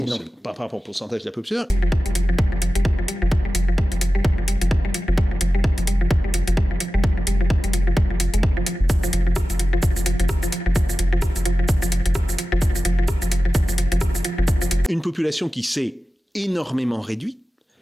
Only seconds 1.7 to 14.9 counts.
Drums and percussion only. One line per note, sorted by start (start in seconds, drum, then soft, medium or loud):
1.92 kick loud
2.06 closed hi-hat soft
2.15 closed hi-hat medium
2.39 kick loud
2.62 closed hi-hat medium
2.75 closed hi-hat soft
2.85 kick loud
3.08 closed hi-hat medium
3.32 kick loud
3.55 closed hi-hat medium
3.78 kick loud
3.92 closed hi-hat soft
4.01 closed hi-hat medium
4.25 kick loud
4.48 closed hi-hat loud
4.61 closed hi-hat soft
4.71 kick loud
4.94 closed hi-hat medium
5.18 kick loud
5.41 closed hi-hat loud
5.64 kick loud
5.78 closed hi-hat soft
5.87 closed hi-hat medium
6.11 kick loud
6.34 closed hi-hat loud
6.47 closed hi-hat soft
6.57 kick loud
6.80 closed hi-hat medium
7.04 kick loud
7.27 closed hi-hat medium
7.50 kick loud
7.64 closed hi-hat soft
7.73 closed hi-hat medium
7.97 kick loud
8.20 closed hi-hat loud
8.34 closed hi-hat soft
8.43 kick loud
8.66 closed hi-hat medium
8.90 kick loud
8.90 shaker medium
9.03 shaker soft
9.13 closed hi-hat medium
9.36 kick loud
9.36 cross-stick medium
9.36 shaker medium
9.50 closed hi-hat soft
9.50 shaker soft
9.59 closed hi-hat medium
9.83 kick loud
9.83 shaker medium
9.96 shaker soft
10.06 closed hi-hat loud
10.20 closed hi-hat soft
10.29 kick loud
10.29 cross-stick medium
10.29 shaker medium
10.43 shaker soft
10.52 closed hi-hat medium
10.76 kick loud
10.76 shaker medium
10.89 shaker soft
10.99 closed hi-hat medium
11.22 kick loud
11.22 cross-stick medium
11.22 shaker medium
11.36 closed hi-hat soft
11.36 shaker soft
11.45 closed hi-hat medium
11.69 kick loud
11.69 shaker medium
11.82 shaker soft
11.92 closed hi-hat medium
12.06 closed hi-hat soft
12.15 kick loud
12.15 cross-stick medium
12.15 shaker medium
12.29 shaker soft
12.38 closed hi-hat medium
12.62 kick loud
12.62 shaker medium
12.75 shaker soft
12.85 closed hi-hat medium
13.08 kick loud
13.08 cross-stick medium
13.08 shaker medium
13.22 closed hi-hat soft
13.22 shaker soft
13.32 closed hi-hat medium
13.55 kick loud
13.55 shaker medium
13.68 shaker soft
13.78 closed hi-hat medium
13.92 closed hi-hat soft
14.01 kick loud
14.01 cross-stick medium
14.01 shaker medium
14.15 shaker soft
14.24 closed hi-hat medium
14.48 kick loud
14.48 shaker medium
14.61 shaker soft
14.71 closed hi-hat medium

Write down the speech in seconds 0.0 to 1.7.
non, pas par rapport au pourcentage de la population.